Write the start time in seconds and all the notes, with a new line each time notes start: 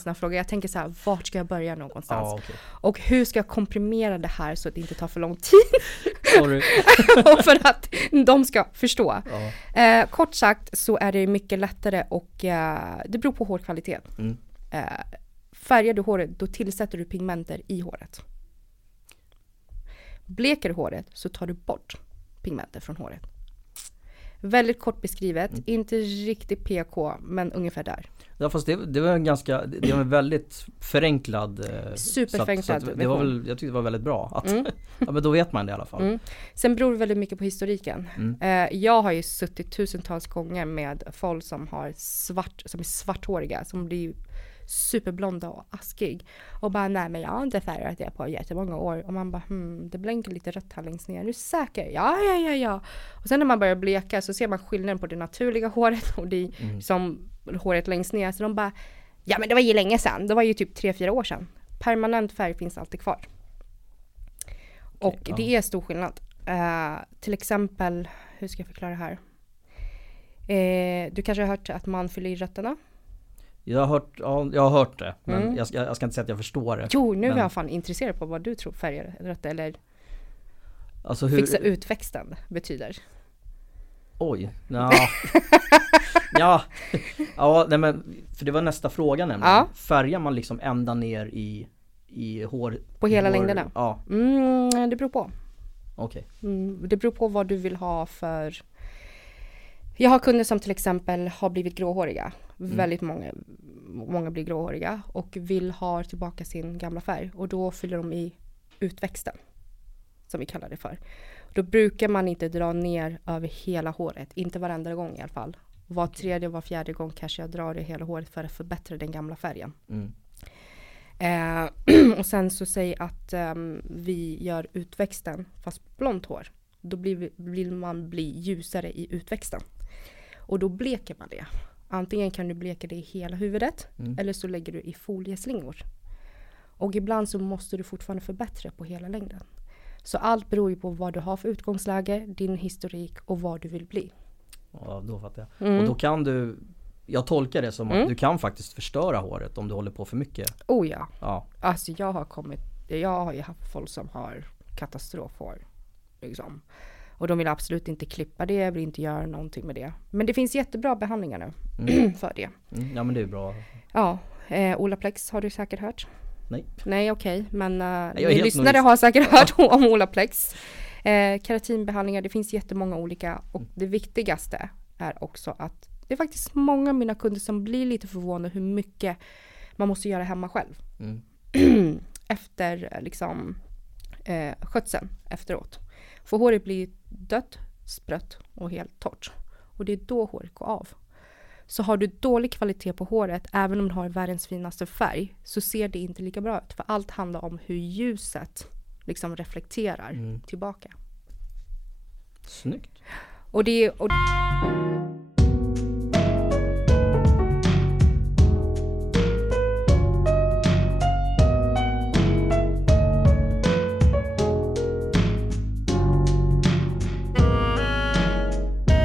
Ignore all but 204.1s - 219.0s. Already playing: F#1 F4 F5
204.13 high conga, shaker
204.26 closed hi-hat, shaker
204.51 high conga, shaker
204.62 D#3 F#3 A#3 C#4 F4
205.37 G#1 A#3 B3 F#4, kick, closed hi-hat, shaker
205.63 shaker
205.75 shaker
206.00 shaker
206.12 F#1 G#3 A#3 E4 D#5 E5, snare, closed hi-hat, shaker
206.38 shaker
206.50 C#5, low conga, shaker
206.76 shaker
206.88 F#1 A3 C#4 D#4 B4, kick, closed hi-hat, shaker
207.13 A4, high conga, shaker
207.25 kick, shaker
207.39 F#4
207.51 high conga, shaker
207.63 F#1, snare, closed hi-hat, shaker
207.89 shaker
208.00 kick, high conga, low conga, shaker
208.24 shaker
208.37 E1 G#3 D#4 F#4, kick, closed hi-hat, shaker
208.62 shaker
208.75 shaker
209.00 shaker
209.13 G#1 A#4, snare, closed hi-hat, shaker
209.38 shaker
209.50 B4, low conga, shaker
209.52 shaker
209.76 shaker
209.87 F#1 F#3 C#4 F4 C#5, kick, closed hi-hat, shaker
210.14 high conga, shaker
210.26 D#5, shaker
210.51 high conga, shaker
210.64 F#1, snare, closed hi-hat, shaker
210.90 shaker
211.00 F5, high conga, low conga, shaker
211.25 shaker
211.38 G#1 A#3 B3 F#4 D#5, kick, closed hi-hat, shaker
211.63 shaker
211.76 F#5, shaker
212.01 shaker
212.13 F#1 G#3 A#3 D#4 E4, snare, closed hi-hat, shaker
212.38 shaker
212.50 E5, low conga, shaker
212.52 shaker
212.76 shaker
212.87 F#1 A3 C#4 D#4 D#5, kick, closed hi-hat, shaker
213.13 high conga, shaker
213.25 C#5, kick, shaker
213.51 high conga, shaker
213.63 F#2 B4, snare, closed hi-hat, shaker
213.89 shaker
214.01 kick, high conga, low conga, shaker
214.13 C#5
214.25 shaker
214.37 E1 G#3 D#4 F#4 G#4, closed hi-hat, shaker
214.63 shaker
214.76 A#4, closed hi-hat, shaker
215.01 shaker
215.13 G#1, snare, closed hi-hat, shaker
215.38 shaker
215.50 low conga, shaker
215.76 shaker
215.88 F#1 F#3 C#4 F4, closed hi-hat, low conga, shaker
216.13 high conga, shaker
216.25 closed hi-hat, shaker
216.27 shaker
216.51 high conga, shaker
216.63 F#1, snare, closed hi-hat, shaker
216.89 shaker
217.01 snare, high conga, low conga, shaker
217.25 shaker
217.34 F#3 G#3 A#3 B3 B4
217.39 G#1 B2 A#3 D#4 A#4, kick, closed hi-hat
217.76 C#4 C#5, shaker
218.12 F#1 E3 G#3 A#3 C#4 D#4, snare, closed hi-hat
218.52 shaker
218.87 F#1 F#3 A3 B3 C#4 D#4 D#5, kick, closed hi-hat